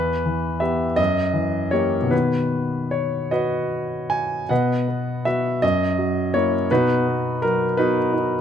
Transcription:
Already playing: E2 B4
0.26 E3
0.60 B3 G4 E5
0.96 F#2 D#5
1.33 E3
1.71 A#3 G4 C#5
2.02 B2
2.08 D#3 B3 F#4 B4
2.91 C#5
3.31 F#4 B4 D#5
4.10 G#5
4.49 B2 B4 D#5 F#5
4.88 B3
5.25 B3 F#4 E5
5.62 F#2 D#5
5.98 F#3
6.34 A#3 E4 C#5
6.71 B2 D#4 F#4 B4
7.07 B3
7.42 F#3 A#4
7.77 B3 D#4 F#4 B4
8.13 D#4

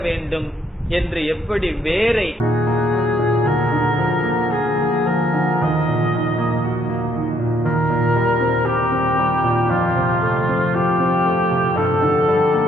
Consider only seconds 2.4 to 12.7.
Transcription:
Already playing: D#2 A#2 F#3 A#3
2.40 D#4 G#4
2.67 A#3
2.93 F#3
3.19 A#2
3.45 D2 A#4
3.72 D3
3.98 F3
4.23 A#3
4.50 F4 G#4
4.77 A#3
5.06 F3 A#4
5.34 D3
5.62 D#2 D#5
5.88 A#2
6.14 D#3
6.38 A#3
6.64 F#4
6.90 A#3
7.14 D#3
7.39 A#2
7.65 D#2 A#4
7.90 A#2
8.16 G3
8.40 C4
8.65 G4
8.92 C4
9.18 G3
9.44 A#2
9.69 F2 F4
9.96 C3
10.22 A3
10.49 C4
10.75 F4 G4
11.00 C4
11.25 A3
11.51 C3
11.76 G2 A4
12.02 D3
12.28 G3
12.54 A#3

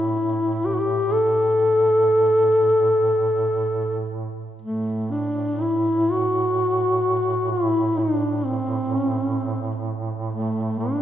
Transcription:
Already playing: A2 E4
0.65 G4
0.74 F#4
0.79 G4
1.13 A4
4.62 A2 A3
5.12 D4
5.61 E4
6.11 F#4
7.52 E4
7.99 D4
8.46 C4
8.96 C#4
9.09 C4
9.24 C#4
9.37 C4
10.33 A3
10.79 D4

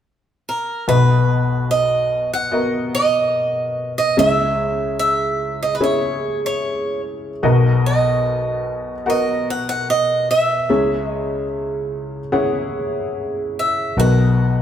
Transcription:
0.49 A#4
0.88 B1 B2 B3 F#4 B4 D#5
1.71 D#5
2.33 F#5
2.52 B3 F#4 A#4 D#5
2.95 D#5
3.98 D#5
4.17 C#2 C#3 C#4 E4 G#4 E5
4.99 E5
5.63 D#5
5.75 B4
5.80 C#4 E4 G#4 C#5 E5
6.46 C#5
7.43 B1 B2 B3 F#4 A#4 D#5
7.86 D#5
9.06 B3 F#4 A#4 D#5 F#5
9.50 F#5
9.69 F#5
9.90 D#5
10.31 E5
10.69 C#2 C#3 C#4 E4 G#4 E5
11.08 D#5
12.32 C#4 E4 G#4 F#5
13.59 E5
13.97 B1 B2 B3 F#4 A#4 D#5 F#5

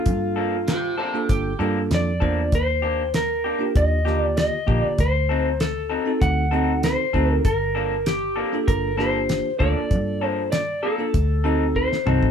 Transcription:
Already playing: A#3 D4 F4 A4
0.06 G2, kick, closed hi-hat
0.36 F3 A#3 D4 A4
0.68 G4 C5, snare, closed hi-hat
0.98 F3 A#3 D4 G4 A4 C5
1.14 A#3 D4 F4 A4
1.29 G1 G4, kick, closed hi-hat
1.59 G2 F3 A#3 D4 F4 A4
1.91 F2 D5, snare, closed hi-hat
2.20 E2 F3 A#3 D4 F4 A4 C5, kick
2.52 D#2 C5, kick, closed hi-hat
2.82 A#3 D4 G4
3.14 A#4, snare, closed hi-hat
3.44 A#3 D4 G4
3.59 A#3 D4 F4 G4
3.76 D#2 D#5, kick, closed hi-hat
4.05 D3 A#3 D4 F4 G4, snare
4.22 D5
4.37 D#5, snare, closed hi-hat
4.67 A#1 D3 A#3 D4 F4 G4, kick
4.83 D5, muted picked electric bass stroke
4.98 D2 C5, kick, closed hi-hat
5.29 F#3 C4 D#4 A4
5.60 A4, snare, closed hi-hat
5.90 F#3 C4 D#4 A4
6.06 C4 D#4 F#4 A4
6.22 D2 F#5, kick, closed hi-hat
6.51 F#3 C4 D#4 F#4 A4
6.83 C5, snare, closed hi-hat
7.13 D2 F#3 C4 D#4 F#4 A4, kick
7.32 A#4
7.45 G1 A#4, kick, closed hi-hat
7.75 F3 A#3 D4 A4
8.06 G4, snare, closed hi-hat
8.36 F3 A#3 D4 A4
8.53 A#3 D4 F4 A4
8.68 G1 A#4, kick, closed hi-hat
8.97 F3 A#3 D4 F4 G4 A4 C5, snare
9.29 snare, closed hi-hat
9.59 D2 F3 A#3 D4 F4 A4 D5, kick
9.91 G2, kick, closed hi-hat
10.21 F3 A#3 D4 A4
10.27 C5
10.52 D5, snare, closed hi-hat
10.83 F3 A#3 D4 A4
10.98 A#3 D4 F4 A4
11.14 D2, kick, closed hi-hat
11.44 F#3 C4 D#4 F#4 A4
11.76 C5, kick
11.93 snare
12.06 C2 F#3 C4 D#4 F#4 A4 C5, mid tom
12.23 A1, kick

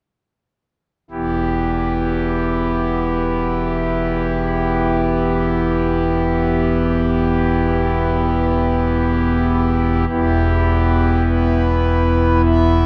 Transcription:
1.11 E1 E2 B3 E4 G4
10.09 E1 E2 B3 E4 G4
11.25 B4
12.45 E5

